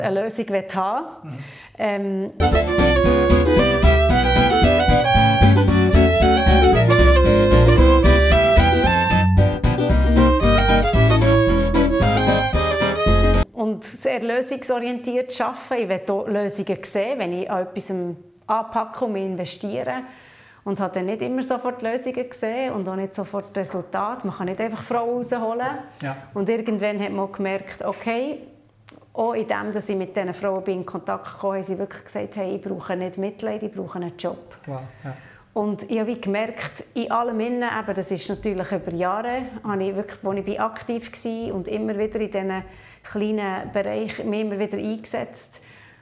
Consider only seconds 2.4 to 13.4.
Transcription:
Already playing: E2
2.40 B3 D4 G4 A4 F#5
2.51 D2 D3 F3 C4 D4 A4 E5
2.68 F4 D5
2.78 C2 D3 F3 C4 D4 A4
2.94 F4 C#5
3.04 C#2 C#3 G#3 B3 F4 G#4
3.30 D#2 C#3 G#3 B3 F4 G#4
3.45 B3 D#4 F4 G#4 B4
3.56 C2 C3 G3 B3 E4 G4 D5
3.82 D2 C3 G3 B3 E4 G4 E5
4.09 B1 C3 G3 B3 E4 G4 B4 F#5
4.25 B4 G5
4.35 D2 C3 G3 B3 E4 G4
4.50 B3 E4 G4 A4 F#5
4.62 E2 E3 B3 D4 G4 E5
4.78 B4 F#5
4.88 B2 E3 B3 D4 G4
5.04 C#5 G5
5.14 A2 C#3 E3 A3 C#4 G4
5.41 G2 C#3 E3 A3 C#4 G4
5.56 A3 C#4 D4 G4 B4
5.67 F#2 D3 F#3 A3 C#4 F#4 D5
5.88 F#4 D5
5.93 E2 D3 F#3 A3 C#4 F#4 A4 E5
6.20 D2 D3 F#3 A3 C#4 F#4 A4 F#5
6.36 C#5 G5
6.46 C#2 D3 F#3 A3 C#4 F#4
6.62 A3 C#4 F#4 A4 F#5
6.72 A#1 F3 G#3 D4 F4 G#4 A#4 E5
6.88 F4 D5
6.98 C2 F3 G#3 D4 F4 A#4
7.13 F4 C5
7.24 G#1 F3 G#3 D4 F4 A#4
7.51 A#1 F3 G#3 D4 F4 A#4
7.65 D4 F4 A#4 D5
7.77 C2 C3 G3 B3 E4 G4 C5
8.04 C#2 C3 G3 B3 E4 G4 D5
8.30 D2 C3 G3 B3 E4 G4 E5
8.56 E2 C3 G3 B3 E4 G4 B4 G5
8.72 B3 E4 G4
8.83 F2 F3 C4 D#4 A4 C5 A5
9.10 F#2 F3 C4 D#4 A4
9.37 G2 D3 F3 B3 D4 G4
9.52 muted upright bass stroke
9.64 B2 D3 F3 B3 D4 G4
9.78 B3 D4 G4
9.89 C2 C3 G3 A#3 D#4 G4
10.04 A#3 D#4 G4
10.15 C3 G3 A#3 D#4 G4 C5
10.41 G1 C3 G3 A#3 D#4 G4 D#5
10.56 A#4 G5
10.68 C3 G3 A#3 D#4 G4
10.82 G#4 F5
10.93 A1 E3 G3 C#4 E4 G4 A4 E5
11.10 C#4 E4 F#4 A4 D#5
11.21 E3 G3 C#4 E4 A4 C#5
11.47 E1 E3 G3 C#4 E4 A4
11.73 E3 G3 C#4 E4 A4 B4
11.89 E4 C#5
12.00 G#1 D#3 G3 C4 D#4 G#4 F5
12.15 C4 D#4 G#4 C5 G5
12.26 D#3 G3 C4 D#4 G#4
12.53 D#2 D#3 G3 C4 D#4 G4 G#4 D#5
12.70 G4 D5
12.80 D#3 G3 C4 D#4 G#4
12.96 G#4 D#5
13.06 F1 F3 C4 D#4 G#4
13.22 C4 D#4 G#4
13.34 F3 C4 D#4 G#4

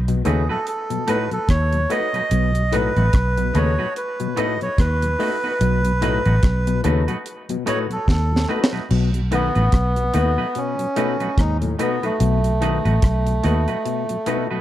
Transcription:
Already playing: B1
0.08 B2 F#3, closed hi-hat
0.25 D#2 C#3 A3 B3 D#4 F#4 G#4 A4 B4, closed hi-hat
0.49 B2 F#3 A3 D#4 F#4 A4 B4
0.67 A4, closed hi-hat
0.90 B2 F#3, closed hi-hat
1.07 A2 A3 B3 D#4 F#4 A4 B4, closed hi-hat
1.31 B2 F#3 A4 B4, closed hi-hat
1.49 D#2 C#5, kick, cross-stick, closed hi-hat
1.73 B2 F#3, closed hi-hat
1.89 A3 B3 D#4 F#4 A4 B4 D#5, closed hi-hat
2.13 B2 F#3 A3 D#4 F#4 B4, closed hi-hat
2.31 B1 B2, closed hi-hat
2.55 B2 F#3, closed hi-hat
2.72 A2 A3 B3 D#4 F#4 A4 B4, closed hi-hat
2.96 A1 B2 F#3 A3 D#4 F#4 B4, closed hi-hat
3.13 B1, kick, cross-stick, closed hi-hat
3.37 B2 F#3, closed hi-hat
3.54 D#2 C#3 A3 B3 D#4 F#4 A4 B4 C#5, closed hi-hat
3.78 B2 F#3 A3 D#4 F#4 B4
3.96 B4, closed hi-hat
4.20 B2 F#3, closed hi-hat
4.36 A2 A3 B3 D#4 F#4 A4 B4 D#5, closed hi-hat
4.61 B2 F#3 C#5, closed hi-hat
4.78 D#2 B4, kick, cross-stick, closed hi-hat
5.02 B2 F#3, closed hi-hat
5.19 A3 B3 D#4 F#4 A4 B4, open hi-hat
5.43 A3 B3 D#4 F#4 B4
5.61 B1 B2, closed hi-hat
5.84 B2 F#3, closed hi-hat
6.01 A2 A3 B3 D#4 F#4 A4 B4, closed hi-hat
6.25 A1 B2 F#3 A3 D#4 F#4 B4, closed hi-hat
6.43 B1, kick, cross-stick, closed hi-hat
6.67 B2 F#3, closed hi-hat
6.84 D#2 C#3 A3 B3 D#4 F#4 A4 B4, closed hi-hat
7.08 B2 F#3 A3 D#4 F#4 B4, closed hi-hat
7.26 closed hi-hat
7.49 B2 F#3, closed hi-hat
7.66 A2 A3 B3 D#4 F#4 A4 B4 C#5, closed hi-hat
7.90 B2 F#3 A4, closed hi-hat
8.08 D#2 A4, kick, snare
8.31 B2 F#3
8.36 snare
8.48 A3 B3 D#4 F#4 A4 B4
8.64 snare
8.72 B2 F#3 A3 D#4 F#4 B4
8.90 B1 B2, crash
9.14 B2 F#3, closed hi-hat
9.31 D#3 A3 B3 D#4 F#4 A4 B4, closed hi-hat
9.55 A1 B2 F#3 A3 D#4 F#4 B4, closed hi-hat
9.72 B1, kick, cross-stick, closed hi-hat
9.96 B2 F#3, closed hi-hat
10.13 D#2 A3 B3 D#4 F#4 A4 B4, closed hi-hat
10.37 B2 F#3 A3 D#4 F#4 A4 B4
10.55 B2 C#4, closed hi-hat
10.79 B2 F#3, closed hi-hat
10.96 B2 A3 B3 D#4 F#4 A4 B4, closed hi-hat
11.20 B2 F#3 A3 D#4 F#4 B4, closed hi-hat
11.38 D#2 G#2 D#4, kick, cross-stick, closed hi-hat
11.62 A2 B2 F#3, closed hi-hat
11.78 B2 A3 B3 D#4 F#4 A4 B4, closed hi-hat
12.02 B2 F#3 A3 D#4 F#4 A4 B4, closed hi-hat
12.20 B1 B2, closed hi-hat
12.44 B2 F#3, closed hi-hat
12.61 D#3 A3 B3 D#4 F#4 A4 B4, closed hi-hat
12.85 A1 B2 F#3 A3 D#4 F#4 B4, closed hi-hat
13.02 B1, kick, cross-stick, closed hi-hat
13.26 B2 F#3, closed hi-hat
13.43 D#2 A3 B3 D#4 F#4 A4 B4, closed hi-hat
13.68 B2 F#3 A3 D#4 F#4 A4 B4, closed hi-hat
13.85 B2, closed hi-hat
14.09 B2 F#3, closed hi-hat
14.26 B2 A3 B3 D#4 F#4 A4 B4, closed hi-hat
14.51 B2 F#3 A3 D#4 F#4 B4

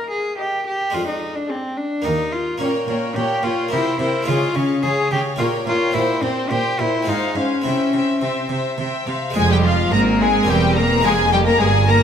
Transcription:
Already playing: A#3 D#4 D#5 G5
0.10 G#4
0.38 G4 A#4 D#5 G5
0.67 G4
0.90 F2 G#3 D4 F4
0.95 F2
1.08 D#4
1.35 D4
1.49 C4 G#4 D5 G#5
1.77 D4
2.02 D#2 A#3 D#4 A#4 G5
2.32 F4
2.58 A#2 A#3 C#4 A#4 C#5 G5
2.87 A#2 A#3 A#4 C#5 G5
3.16 A#2 G4 A#4 C#5 G5
3.43 A#2 F4 A#4 C#5 G5
3.69 C3 A#3 C4 C5
3.73 E4 A#4 G5
3.99 C3 E4 A#4 C5 G5
4.23 G#3 C#4 F4
4.27 C#3 F4 G#4 C#5 F5
4.55 C#3 C#4 G#4 C#5 F5
4.83 C#3 G#4 C#5 F5
5.11 C#3 G4 G#4 C#5 F5
5.36 A#2 C#4 F4 G4 A#4 C#5 G5
5.67 A#2 F4 A#4 C#5 G5
5.91 A#2 C4 E4 G4 C5 G5
5.96 C5
6.23 A#2 C4 C5 G5
6.51 A#2 G4 C5 G5
6.79 A#2 E4 C5 G5
7.03 G#3 C4 F4
7.07 G#2 D#4 C5 F5 G#5
7.36 G#2 C#4 C5 F5 G#5
7.62 C3 C4 C#4 E4 C5 E5 G5
7.92 C3 C5 E5 G5
8.22 C3 C4 C5 E5
8.49 C3 C5 E5
8.78 C3 C5 E5 G5
9.07 C3 C5 E5 F5
9.30 G#3 C4 G#4
9.35 F1 F2 G#3 G#4 G#5
9.50 G3 G4 G5
9.64 F3 F4 F5
9.92 G#1 G#2 A#3 C4 A#4 A#5
10.20 G#3 G#4 G#5
10.43 A#3 C4 G4
10.48 E1 E2 G3 G4 G5
10.76 A#3 A#4 A#5
11.00 F1 F2 G#3 C4 F4 G#5
11.04 F2 G#3 A#3 G#4
11.32 G3 G4 G5
11.46 A#3 A#4 A#5
11.59 G1 G2 G#3 G#4 G#5
11.88 A#3 A#4 A#5

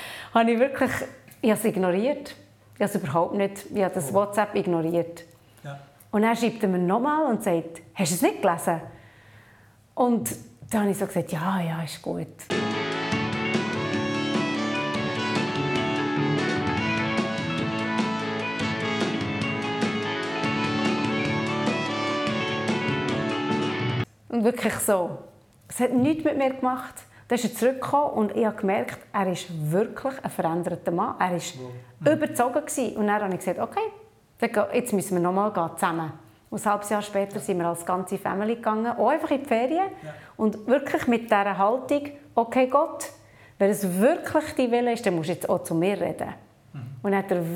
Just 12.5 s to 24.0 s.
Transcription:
Already playing: A2 E3 A3 C#4 E4 G#4
12.51 A2 A4, snare, ride
12.62 G#4
12.71 A2 E3 A3 A4, ride
12.75 C#4 E4
12.83 F#4
12.92 A4, ride
13.03 G#4
13.12 A2 D3 A3 D4 F#4 C#5, kick, ride
13.23 B4
13.33 A4, kick, ride
13.45 C#5
13.54 G#4 B4, snare, ride
13.65 B4
13.73 A2 A4 C#5, kick, ride
13.85 D5
13.93 A2 A4, kick, snare, ride
14.05 C#5
14.14 A4, ride
14.34 B4 E5, snare, ride
14.54 A2 D3 A3 D4 F#4 A4 D5, ride
14.74 B4, snare, ride
14.78 D5
14.94 A2 D3 A3 D4 F#4 C#5, kick, ride
15.06 A4
15.15 A2 B4 C#5, ride
15.35 A4, snare, ride
15.47 C#5
15.55 C#3 A4, kick, ride
15.75 A2 C#5, kick, snare, ride
15.96 G#4, ride
16.16 A2 G#4 A4, high tom
16.29 G#4
16.36 A2 D3 A3 D4 F#4 A4, snare
16.41 F#4
16.48 F#4, snare
16.56 floor tom
16.61 A4
16.67 G#4, kick
16.77 A2 E3 A3 C#4 B4 C#5, kick, crash
16.81 E4
16.89 B4
16.97 A4, kick, ride
17.03 C#5
17.09 C#5
17.17 G#4 C#5, snare, ride
17.29 B4
17.38 E2 A4, kick, snare, ride
17.50 E5
17.58 A2 A4, kick, ride
17.64 A4
17.72 C#5
17.79 A4, ride
17.84 B4
17.98 A4, snare, ride
18.02 B4
18.19 E3 A3 C#4 E4 A4, ride
18.24 A2 G#4
18.39 B4, ride
18.59 A2 E3 A3 C#4 A4 C#5, kick, ride
18.63 E4
18.72 A4
18.80 A2 G#4 C#5, ride
19.00 A4, snare, ride
19.14 C#5
19.20 G#2 A4, kick, ride
19.41 A2 C#5, kick, ride
19.45 G#4
19.62 G#4, snare, ride
19.81 A2 A4, snare, ride
19.95 G#4
20.02 A2 E3 A3 C#4 E4 A4, ride
20.15 F#4
20.23 snare, ride
20.29 A4
20.36 G#4
20.43 A2 D3 A3 D4 F#4 C#5, kick, ride
20.56 B4
20.64 A4, kick, snare, ride
20.79 C#5
20.85 snare, ride
20.89 G#4
20.98 B4
21.04 A2 A4, kick, snare, ride
21.09 C#5
21.19 D5
21.25 A2, kick, snare, ride
21.30 A4
21.40 C#5
21.46 A4 D5, snare, ride
21.66 B4 E5, snare, ride
21.86 D3 A3 D4 F#4 A4 D5, ride
21.90 A2
22.07 B4, snare, ride
22.27 A2 D3 A3 D4 F#4 C#5, kick, ride
22.40 A4
22.48 A2 C#5, ride
22.68 A4 B4, snare, ride
22.81 C#5
22.88 C#3 A4, kick, snare, ride
23.08 A2 C#5, kick, ride
23.14 A4
23.29 G#4, snare, ride
23.49 A2 A4, snare
23.59 G#4, snare
23.70 A2 D3 A3 D4 F#4 A4
23.80 F#4, mid tom
23.90 mid tom
24.00 G#4, floor tom

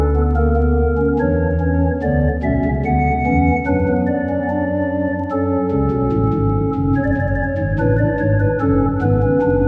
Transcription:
Already playing: D2 D3 A4
0.16 B3
0.36 A#3 A#4
0.56 B3
0.98 C#4
1.19 E2 E3 D4 C#5
1.60 C#4
2.02 D2 D3 B3 D5
2.43 B1 B2 C#4 E5
2.65 C#2 C#3
2.85 D2 D3 B3 F#5
3.26 E2 E3 C#4
3.66 F#2 F#3 D4 B4
3.88 B3
4.07 D5
4.29 C#4
4.50 D4
5.31 F#2 F#3 C#4 A4
5.71 C#2 C#3
5.91 B1 B2
6.12 A1 A2
6.33 G#1 G#2
6.75 F#1 F#2
6.96 F1 F2 C#5
7.04 D5
7.12 C#5
7.17 F#1 F#2 D5
7.28 C#5
7.36 D5
7.43 C#5
7.58 G#1 G#2
7.79 A1 A2 D4 B4
7.99 D5
8.20 G#1 G#2 C#5
8.40 B4
8.60 F#1 F#2 C#4 A4
9.01 G#1 G#2 B3 B4
9.22 C#4
9.42 F#1 F#2 D4

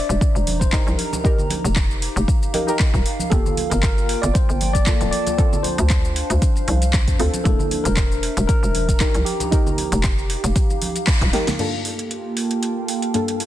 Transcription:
Already playing: D4 E4 A#4 C5 D5 E5
0.00 A#5
0.09 E1, shaker
0.21 kick, shaker
0.35 E1, shaker
0.47 open hi-hat, high conga
0.60 C5, kick, shaker
0.72 D#4 G4 A#4, kick, clap, shaker
0.87 C2, high conga, shaker
0.97 D#4 A#4, open hi-hat
1.13 muted conga, high conga, shaker
1.23 D#4 G4 A#4, kick, shaker
1.38 low conga, shaker
1.50 open hi-hat, high conga
1.65 F1, muted conga, shaker
1.75 F5, kick, clap, shaker
1.91 shaker
2.02 open hi-hat
2.16 F1, shaker
2.28 kick, shaker
2.43 muted conga, shaker
2.53 D#4 G4 A#4, open hi-hat, high conga
2.67 D#4 G4 A#4, shaker
2.79 kick, clap, shaker
2.94 D#1, kick, shaker
3.06 open hi-hat
3.19 high conga, shaker
3.30 G1 A#3 F4 G4 A4, kick, closed hi-hat, shaker
3.43 A#3, low conga, shaker
3.55 G5, open hi-hat, high conga
3.70 G1 A#4, closed hi-hat, muted conga, shaker
3.82 A#4, kick, clap, closed hi-hat, shaker
3.98 shaker
4.09 open hi-hat
4.22 G1 D5 A5, closed hi-hat, shaker
4.34 C5, kick, closed hi-hat, shaker
4.49 G1, shaker
4.61 open hi-hat, high conga
4.73 D5, kick, closed hi-hat, shaker
4.86 A#3 F4 A4, kick, clap, closed hi-hat, shaker
5.01 D1, closed hi-hat, high conga, shaker
5.11 D5, open hi-hat
5.27 closed hi-hat, muted conga, high conga, shaker
5.37 C4 D4 F4 A4, kick, closed hi-hat, shaker
5.53 low conga, shaker
5.63 C5, open hi-hat, high conga
5.78 D2, closed hi-hat, muted conga, shaker
5.90 F5, kick, clap, closed hi-hat, shaker
6.05 shaker
6.16 open hi-hat
6.30 D2, closed hi-hat, shaker
6.42 kick, closed hi-hat, shaker
6.56 muted conga, shaker
6.68 C2, open hi-hat, high conga
6.82 closed hi-hat, shaker
6.93 kick, clap, closed hi-hat, shaker
7.08 F2, kick, closed hi-hat, shaker
7.19 D2 C4 F4 A4, open hi-hat
7.34 closed hi-hat, high conga, shaker
7.44 E1 A#3 D4 E4 A4, kick, closed hi-hat, shaker
7.59 low conga, shaker
7.70 E5, open hi-hat, high conga
7.84 E1 A#4, closed hi-hat, muted conga, shaker
7.97 kick, clap, closed hi-hat, shaker
8.12 shaker
8.23 open hi-hat
8.27 A#5
8.37 E1, closed hi-hat, shaker
8.47 A#4, kick, closed hi-hat, shaker
8.63 E1, shaker
8.75 open hi-hat, high conga
8.89 kick, closed hi-hat, shaker
9.00 D#4 G4 A#4, kick, clap, closed hi-hat, shaker
9.14 C2, closed hi-hat, high conga, shaker
9.25 D#4 G4, open hi-hat
9.40 closed hi-hat, muted conga, high conga, shaker
9.51 D#4 G4 A#4, kick, closed hi-hat, shaker
9.58 G4
9.67 low conga, shaker
9.78 open hi-hat, high conga
9.92 F1, closed hi-hat, muted conga, shaker
10.01 F5, kick, clap, closed hi-hat, shaker
10.18 shaker
10.30 open hi-hat
10.44 F1, closed hi-hat, shaker
10.56 kick, closed hi-hat, shaker
10.70 muted conga, shaker
10.82 open hi-hat, high conga
10.96 closed hi-hat, shaker
11.07 kick, clap, closed hi-hat, shaker
11.21 D#1, kick, closed hi-hat, muted conga, shaker
11.33 D#4 G4 A#4, snare, open hi-hat, high conga
11.47 snare, closed hi-hat, high conga, low conga, shaker
11.58 G2 A#3 D4 F4 G4 A4 F5, closed hi-hat, crash
11.77 A5
11.85 G5, open hi-hat
11.89 A#3
11.99 closed hi-hat
12.11 closed hi-hat
12.37 open hi-hat
12.51 closed hi-hat
12.63 closed hi-hat
12.88 open hi-hat
13.02 closed hi-hat
13.14 G2 A#3 D4 F4 A4, closed hi-hat
13.28 closed hi-hat
13.40 open hi-hat

